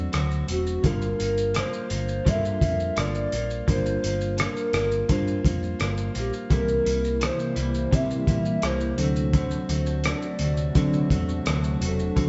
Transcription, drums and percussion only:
0.13 cross-stick, closed hi-hat, shaker
0.31 shaker
0.48 closed hi-hat, shaker
0.67 shaker
0.84 kick, closed hi-hat, shaker
1.02 shaker
1.20 closed hi-hat, shaker
1.38 shaker
1.55 cross-stick, closed hi-hat, shaker
1.73 shaker
1.90 closed hi-hat, shaker
2.09 shaker
2.26 kick, closed hi-hat, shaker
2.45 shaker
2.61 kick, closed hi-hat, shaker
2.80 shaker
2.97 cross-stick, closed hi-hat, shaker
3.15 shaker
3.32 closed hi-hat, shaker
3.50 shaker
3.68 kick, closed hi-hat, shaker
3.86 shaker
4.04 closed hi-hat, shaker
4.21 shaker
4.38 cross-stick, closed hi-hat, shaker
4.57 shaker
4.73 cross-stick, closed hi-hat, shaker
4.91 shaker
5.09 kick, closed hi-hat, shaker
5.28 shaker
5.45 kick, closed hi-hat, shaker
5.63 shaker
5.80 cross-stick, closed hi-hat, shaker
5.98 shaker
6.15 closed hi-hat, shaker
6.33 shaker
6.50 kick, closed hi-hat, shaker
6.68 shaker
6.86 closed hi-hat, shaker
7.04 shaker
7.21 cross-stick, closed hi-hat, shaker
7.39 shaker
7.56 closed hi-hat, shaker
7.75 shaker
7.93 kick, closed hi-hat, shaker
8.11 shaker
8.27 kick, closed hi-hat, shaker
8.45 shaker
8.62 cross-stick, closed hi-hat, shaker
8.80 shaker
8.98 closed hi-hat, shaker
9.16 shaker
9.33 kick, closed hi-hat, shaker
9.51 shaker
9.69 closed hi-hat, shaker
9.86 shaker
10.04 cross-stick, closed hi-hat, shaker
10.22 shaker
10.39 closed hi-hat, shaker
10.57 shaker
10.75 kick, closed hi-hat, shaker
10.93 shaker
11.10 kick, closed hi-hat, shaker
11.29 shaker
11.46 cross-stick, closed hi-hat, shaker
11.64 shaker
11.82 closed hi-hat, shaker
11.99 shaker
12.17 kick, closed hi-hat, shaker

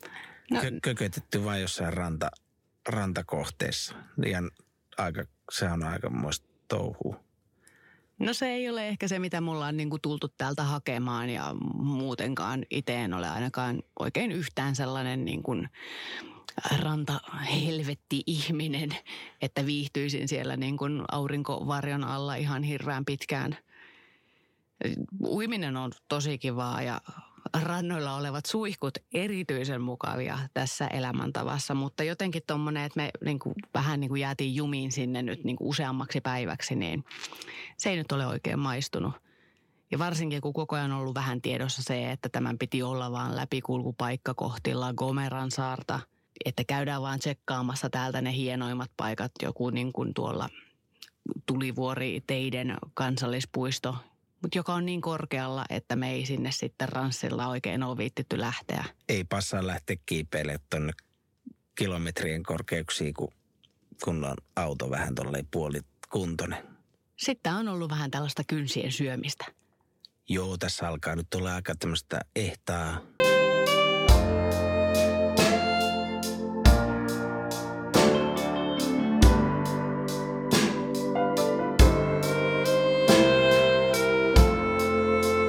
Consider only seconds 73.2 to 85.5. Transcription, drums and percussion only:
73.24 snare, closed hi-hat
73.66 closed hi-hat
74.08 kick, closed hi-hat
74.51 closed hi-hat
74.94 snare, closed hi-hat
75.37 snare, closed hi-hat
75.80 closed hi-hat
76.23 closed hi-hat
76.65 kick, closed hi-hat
77.08 closed hi-hat
77.51 closed hi-hat
77.94 snare, closed hi-hat
78.37 closed hi-hat
78.79 closed hi-hat
79.22 kick, closed hi-hat
79.65 closed hi-hat
80.08 closed hi-hat
80.51 snare, closed hi-hat
80.94 closed hi-hat
81.37 closed hi-hat
81.79 kick, closed hi-hat
82.22 closed hi-hat
82.65 closed hi-hat
83.08 snare, closed hi-hat
83.51 snare, closed hi-hat
83.94 closed hi-hat
84.36 kick, closed hi-hat
84.79 closed hi-hat
85.23 closed hi-hat

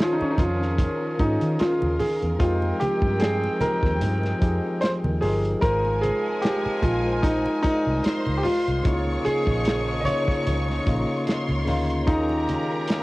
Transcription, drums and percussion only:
0.00 snare
0.21 muted conga
0.38 kick, closed hi-hat, high conga, low conga
0.62 snare
0.78 kick, closed hi-hat, muted conga, low conga
1.19 kick, closed hi-hat
1.41 closed hi-hat
1.59 snare, closed hi-hat, muted conga
1.82 muted conga, high conga
2.00 open hi-hat, low conga
2.22 closed hi-hat
2.40 kick, closed hi-hat
2.62 muted conga
2.81 closed hi-hat, high conga
3.02 kick
3.20 snare, closed hi-hat, muted conga
3.44 muted conga
3.61 closed hi-hat, high conga, low conga
3.83 kick, snare
4.01 closed hi-hat, muted conga, low conga
4.23 snare, muted conga
4.42 kick, closed hi-hat
4.82 snare, closed hi-hat
5.04 muted conga, high conga
5.22 open hi-hat, low conga
5.45 closed hi-hat
5.62 kick, closed hi-hat, muted conga
5.85 muted conga
6.03 closed hi-hat, high conga
6.42 snare, closed hi-hat, muted conga
6.66 muted conga
6.82 kick, closed hi-hat, high conga, low conga
7.23 kick, closed hi-hat, muted conga, low conga
7.46 muted conga
7.64 kick, closed hi-hat
8.04 snare, closed hi-hat
8.26 muted conga, high conga
8.45 open hi-hat, low conga
8.67 closed hi-hat
8.85 kick, closed hi-hat, muted conga
9.07 muted conga
9.26 closed hi-hat, high conga
9.47 kick
9.65 snare, closed hi-hat, muted conga
10.05 closed hi-hat, high conga, low conga
10.28 kick, snare
10.47 closed hi-hat, muted conga, low conga
10.68 snare, muted conga
10.87 kick, closed hi-hat
11.27 snare, closed hi-hat, muted conga
11.49 high conga
11.68 open hi-hat, low conga
11.90 closed hi-hat
12.07 kick, closed hi-hat, muted conga
12.29 muted conga
12.49 closed hi-hat, high conga
12.87 snare, closed hi-hat

